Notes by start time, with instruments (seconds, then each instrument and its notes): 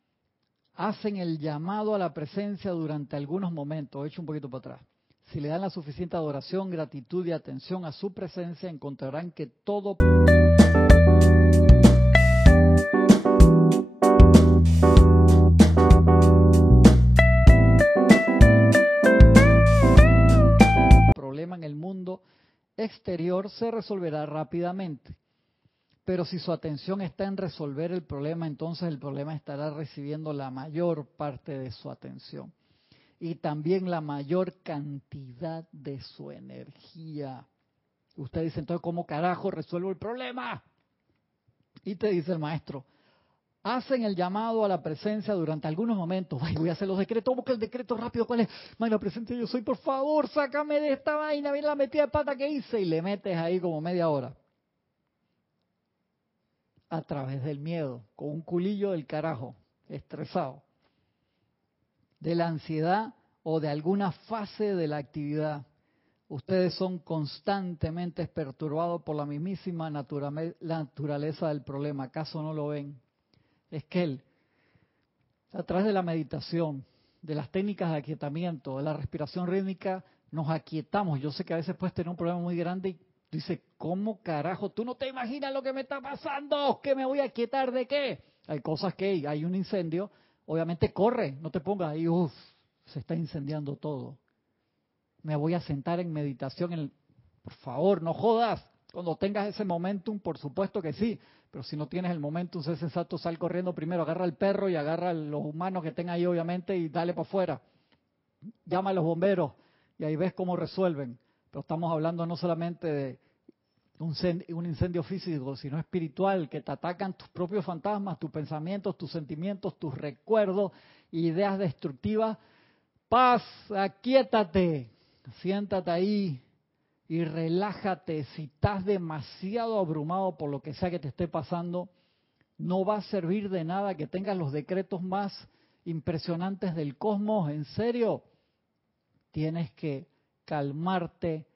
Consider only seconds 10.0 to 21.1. Already playing: fingered electric bass E2, tine electric piano G3 B3 D4 F#4, electric slide guitar B4
10.27 electric slide guitar D5, closed hi-hat
10.58 snare, closed hi-hat
10.74 tine electric piano G3 B3 D4 A4
10.89 fingered electric bass E2, electric slide guitar D5, kick, closed hi-hat
11.06 tine electric piano G3 B3 D4 F#4
11.21 closed hi-hat
11.53 closed hi-hat
11.69 fingered electric bass B1, kick
11.83 snare, closed hi-hat
12.14 electric slide guitar E5, open hi-hat
12.46 fingered electric bass E2, tine electric piano G3 B3 D4 G4, electric slide guitar D5, kick, closed hi-hat
12.77 closed hi-hat
12.93 tine electric piano G3 B3 D4 F#4
13.09 snare, closed hi-hat
13.25 tine electric piano G3 B3 D4 F#4
13.40 fingered electric bass E3, kick, closed hi-hat
13.71 closed hi-hat
14.02 tine electric piano G3 B3 D4 F#4, closed hi-hat
14.20 fingered electric bass E2, kick
14.34 snare, closed hi-hat
14.65 open hi-hat
14.82 tine electric piano G3 B3 D4 F#4
14.97 fingered electric bass E2, kick, closed hi-hat
15.28 snare, closed hi-hat
15.59 snare, closed hi-hat
15.77 tine electric piano G3 B3 D4 F#4, snare
15.90 fingered electric bass E2, kick, closed hi-hat
16.07 tine electric piano G3 B3 D4 F#4
16.22 closed hi-hat
16.53 closed hi-hat
16.70 fingered electric bass B1
16.84 snare, closed hi-hat
17.16 electric slide guitar E5, closed hi-hat
17.47 fingered electric bass A1, tine electric piano G3 B3 C4 E4, electric slide guitar E5, kick, closed hi-hat
17.79 electric slide guitar D5, closed hi-hat
17.96 tine electric piano G3 B3 C4 F#4
18.09 electric slide guitar E5, snare, closed hi-hat
18.27 tine electric piano G3 B3 C4 E4
18.41 fingered electric bass A2, electric slide guitar D5, kick, closed hi-hat
18.72 electric slide guitar D5, closed hi-hat
19.03 tine electric piano G3 A3 C4 E4, electric slide guitar C5, closed hi-hat
19.20 fingered electric bass A1, kick
19.35 electric slide guitar D5, snare, closed hi-hat
19.66 open hi-hat
19.82 tine electric piano G3 B3 C4 E4, electric slide guitar C5
19.97 fingered electric bass A1, electric slide guitar E5, kick, closed hi-hat
20.29 snare, closed hi-hat
20.42 electric slide guitar D5
20.59 electric slide guitar G5, snare, closed hi-hat
20.76 tine electric piano G3 B3 C4 E4
20.91 fingered electric bass A1, kick, closed hi-hat
21.08 tine electric piano G3 B3 C4 E4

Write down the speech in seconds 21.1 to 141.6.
problema en el mundo exterior se resolverá rápidamente. Pero si su atención está en resolver el problema, entonces el problema estará recibiendo la mayor parte de su atención y también la mayor cantidad de su energía. Usted dice, entonces, ¿cómo carajo resuelvo el problema? Y te dice el maestro, hacen el llamado a la presencia durante algunos momentos. voy a hacer los decretos, busca el decreto rápido, ¿cuál es? la presencia yo soy, por favor, sácame de esta vaina, bien la metida de pata que hice y le metes ahí como media hora. a través del miedo, con un culillo del carajo, estresado, de la ansiedad o de alguna fase de la actividad. Ustedes son constantemente perturbados por la mismísima naturaleza del problema. ¿Acaso no lo ven? Es que él, a través de la meditación, de las técnicas de aquietamiento, de la respiración rítmica, nos aquietamos. Yo sé que a veces puedes tener un problema muy grande y dices, ¿cómo carajo? Tú no te imaginas lo que me está pasando, que me voy a quietar de qué. Hay cosas que hay un incendio, obviamente corre, no te pongas ahí, uff, se está incendiando todo. Me voy a sentar en meditación, por favor, no jodas. Cuando tengas ese momentum, por supuesto que sí, pero si no tienes el momentum, sé sensato, sal corriendo primero, agarra al perro y agarra a los humanos que tenga ahí, obviamente, y dale para afuera. Llama a los bomberos y ahí ves cómo resuelven. Pero estamos hablando no solamente de un incendio físico, sino espiritual, que te atacan tus propios fantasmas, tus pensamientos, tus sentimientos, tus recuerdos, ideas destructivas. Paz, aquíétate, siéntate ahí y relájate. Si estás demasiado abrumado por lo que sea que te esté pasando, no va a servir de nada que tengas los decretos más impresionantes del cosmos. En serio, tienes que calmarte